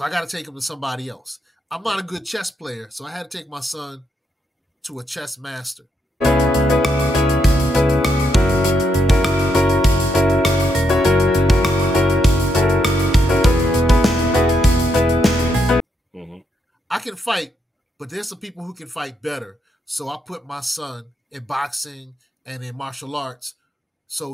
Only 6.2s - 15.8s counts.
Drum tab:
HH |xxxxxxxxxxxxxxxx|xxxxxxxxxxxxxxxx|xxxxxxxxxxxxxxxx|xxxx-xxxxxxx-xox|
SD |----r-------r---|----r-------r---|----r-------r---|----o-------o---|
BD |--------o-----o-|---o----o-------|---o----o-----o-|o--o----o-------|